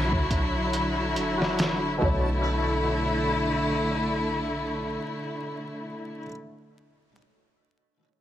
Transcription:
Already playing: 808-style bass B1, string section D3 F#3 E4, harpsichord F#4 D5 E5, synth texture A4
0.12 kick
0.31 kick, closed hi-hat
0.73 closed hi-hat
1.16 808-style bass F#1, closed hi-hat
1.38 harpsichord F#4 D5
1.42 snare
1.46 harpsichord E5
1.59 snare, closed hi-hat
1.98 harpsichord B2 A3, string section E4
2.02 808-style bass B1, string section D3 A3, harpsichord C#5, kick
2.07 harpsichord D5

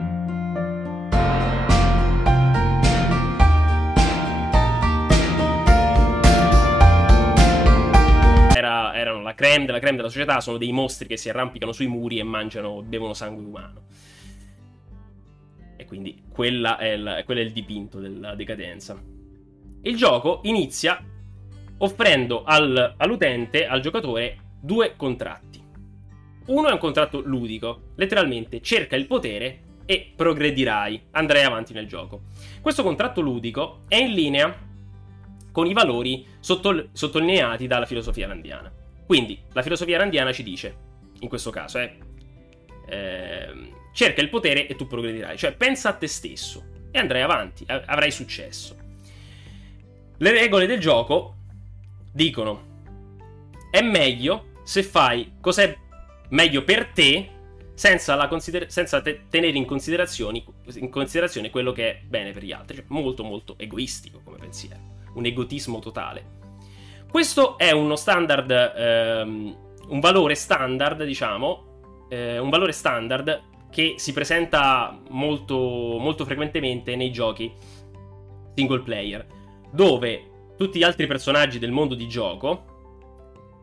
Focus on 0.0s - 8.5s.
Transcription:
Already playing: steel-string acoustic guitar F3 D4 F4, upright piano F5
0.00 steel-string acoustic guitar F2
0.28 steel-string acoustic guitar F4
0.55 steel-string acoustic guitar F3, upright piano D5
0.85 steel-string acoustic guitar D4
1.12 upright bass F1, twelve-string acoustic guitar F2 C3 F3 A#3 C4 F4, five-string banjo A4, upright piano F5, kick, crash
1.40 twelve-string acoustic guitar F3 A#3 C4 F4
1.69 upright bass F1, twelve-string acoustic guitar F2 C3 F3 A#3 C4 F4, five-string banjo G4, upright piano F5, kick, snare
1.98 twelve-string acoustic guitar F3 A#3 C4 F4
2.26 upright bass C2, twelve-string acoustic guitar F3 A#3 C4 F4, five-string banjo F4, upright piano G5, kick
2.54 upright bass F1, twelve-string acoustic guitar F3 A#3 C4 F4, five-string banjo A#4
2.83 twelve-string acoustic guitar F2 C3 F3 A#3 C4 F4, upright piano F5, kick, snare
3.11 twelve-string acoustic guitar F3 A#3 C4 F4, five-string banjo G4
3.40 upright bass D#2, twelve-string acoustic guitar D#3 A#3 D#4 G4, five-string banjo G4, upright piano G5, kick
3.68 twelve-string acoustic guitar A#3 D#4 G4
3.96 upright bass D#2, twelve-string acoustic guitar D#3 A#3 D#4 G4, five-string banjo F4, upright piano G5, kick, snare
4.25 twelve-string acoustic guitar A#3 D#4 G4
4.52 upright bass A#1, twelve-string acoustic guitar D#3 A#3 D#4 G4, five-string banjo D#4, upright piano A5, kick
4.81 upright bass D#2, twelve-string acoustic guitar A#3 D#4 G4, five-string banjo G4
5.09 twelve-string acoustic guitar D#3 A#3 D#4 G4, upright piano D#5, kick, snare
5.37 twelve-string acoustic guitar A#3 D#4 G4, five-string banjo D#4
5.66 upright bass D2, felt piano D2 D3 F3 A#3 D4 A#4, twelve-string acoustic guitar D3 F3 A#3 D4 F4, five-string banjo A#4, trumpet D5, upright piano F5, kick, tambourine
5.94 felt piano F3 A#3 D4 A#4, twelve-string acoustic guitar A#3 D4 F4, kick, tambourine
6.23 upright bass D2, twelve-string acoustic guitar D3 F3 A#3 D4 F4, felt piano F3 A#3 D4 G4, five-string banjo G4, upright piano F5, kick, snare, clap, tambourine
6.51 felt piano F3 A#3 D4 A#4, twelve-string acoustic guitar A#3 D4 F4, kick, tambourine
6.80 upright bass F2, twelve-string acoustic guitar F3 A#3 D4 F4, felt piano F3 A#3 D4 A#4, five-string banjo F4, upright piano G5, kick, tambourine
7.08 upright bass D2, felt piano F3 A#3 D4 A#4, twelve-string acoustic guitar A#3 D4 F4, five-string banjo A4, kick, tambourine
7.36 twelve-string acoustic guitar D3 F3 A#3 D4 F4, felt piano F3 A#3 D4 C5, trumpet C5, upright piano F5, kick, snare, clap, tambourine
7.65 felt piano F3 A#3 D4 A4, twelve-string acoustic guitar A#3 D4 F4, five-string banjo G4, kick
7.93 upright bass D#2, felt piano D#2 D#3 G3 A#3 D#4 A#4, twelve-string acoustic guitar D#3 A#3 D#4 G4, five-string banjo G4, trumpet A#4, upright piano G5, kick, tambourine
8.08 kick
8.22 felt piano G3 A#3 D#4 A#4, twelve-string acoustic guitar A#3 D#4 G4, kick
8.37 kick
8.50 upright bass D#2, twelve-string acoustic guitar D#3 A#3, felt piano G3, five-string banjo F4, upright piano G5, kick, snare, clap, tambourine

